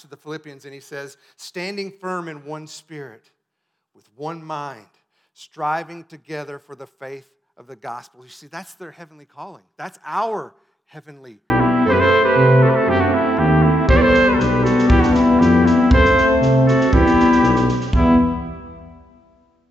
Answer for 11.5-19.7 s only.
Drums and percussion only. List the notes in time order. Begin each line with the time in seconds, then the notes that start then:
13.89 kick
14.14 snare
14.40 snare
14.65 snare
14.78 snare
14.90 kick
15.03 snare
15.15 snare
15.41 snare
15.66 snare
15.91 kick
16.05 snare
16.18 snare
16.42 snare
16.68 snare
16.81 snare
16.93 kick
17.06 snare
17.20 snare
17.32 snare
17.43 snare
17.56 snare
17.69 snare
17.81 snare
17.93 kick